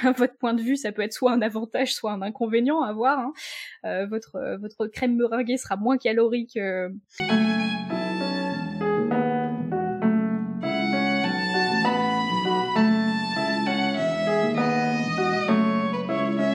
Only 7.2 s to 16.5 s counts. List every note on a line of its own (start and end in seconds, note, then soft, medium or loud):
7.29 7.87 F#1 medium
7.29 7.61 A3 medium
7.29 7.59 G#5 medium
7.59 7.73 G#5 medium
7.90 8.48 B1 medium
7.90 8.06 E4 medium
7.90 8.77 A5 medium
8.20 8.52 C#4 medium
8.52 8.94 E1 medium
8.81 8.97 G#4 medium
8.97 9.54 D#2 medium
9.11 9.43 B3 medium
9.58 9.86 E1 medium
9.72 9.87 F#4 medium
10.02 10.60 F#1 medium
10.02 10.33 A3 medium
10.63 11.21 C#2 medium
10.63 10.79 E4 medium
10.63 11.26 F#5 medium
10.93 11.24 C#4 medium
11.24 11.67 B1 medium
11.24 11.86 A5 medium
11.54 11.70 F#4 medium
11.70 12.27 A1 medium
11.84 12.16 B3 medium
11.84 12.77 B5 medium
12.30 12.59 B1 medium
12.45 12.61 F#4 medium
12.75 13.33 F#1 medium
12.75 13.07 A3 medium
12.75 13.68 A5 medium
13.36 13.94 C#2 medium
13.36 13.52 E4 medium
13.66 13.98 C#4 medium
13.66 13.96 F#5 medium
13.96 14.40 E1 medium
13.96 14.53 E5 medium
14.27 14.43 G#4 medium
14.43 15.00 D#2 medium
14.57 14.89 B3 medium
14.57 15.50 D#5 medium
15.03 15.32 E1 medium
15.18 15.34 F#4 medium
15.48 16.06 F#1 medium
15.48 15.80 A3 medium
15.48 15.93 C#5 medium
15.93 16.00 B4 medium
16.08 16.54 C#2 medium
16.08 16.25 E4 medium
16.08 16.37 C#5 medium
16.39 16.54 C#4 medium
16.39 16.54 E5 medium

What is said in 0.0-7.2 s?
votre point de vue, ça peut être soit un avantage, soit un inconvénient à voir. Hein. Euh, votre euh, votre crème meringuée sera moins calorique euh,